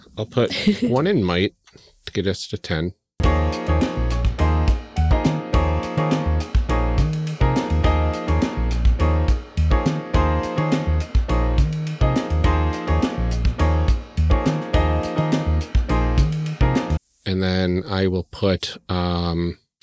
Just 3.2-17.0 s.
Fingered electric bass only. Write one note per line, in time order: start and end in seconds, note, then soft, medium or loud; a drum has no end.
3.24 3.47 D#2 medium
3.68 3.79 D#2 medium
3.83 muted fingered electric bass stroke soft
3.97 4.31 A#1 medium
4.40 4.62 D#2 medium
4.97 5.09 D#2 medium
5.26 5.37 D#3 medium
5.54 5.77 D#2 medium
5.84 muted fingered electric bass stroke soft
5.97 6.20 D#3 medium
6.26 6.37 D#2 medium
6.55 muted fingered electric bass stroke soft
6.69 7.00 A#1 medium
6.98 7.33 D#3 medium
7.41 7.53 C3 medium
7.70 7.82 D#2 medium
7.84 8.07 D#2 medium
8.28 8.39 D#2 medium
8.43 muted fingered electric bass stroke soft
8.57 8.91 A#1 medium
9.00 9.23 D#2 medium
9.57 9.69 D#2 medium
9.86 9.97 D#3 medium
10.15 10.37 D#2 medium
10.44 muted fingered electric bass stroke soft
10.58 10.81 D#3 medium
10.87 10.98 D#2 medium
11.15 muted fingered electric bass stroke soft
11.30 11.60 A#1 medium
11.58 11.93 D#3 medium
12.01 12.13 C3 medium
12.30 12.42 D#2 medium
12.44 12.67 D#2 medium
12.89 13.00 D#2 medium
13.17 13.51 A#1 medium
13.60 13.83 D#2 medium
14.17 14.29 D#2 medium
14.46 14.57 D#3 medium
14.74 14.97 D#2 medium
15.04 muted fingered electric bass stroke soft
15.18 15.41 D#3 medium
15.46 15.58 D#2 medium
15.75 muted fingered electric bass stroke soft
15.90 16.19 A#1 medium
16.18 16.52 D#3 medium
16.61 16.72 C3 medium
16.90 16.98 D#2 medium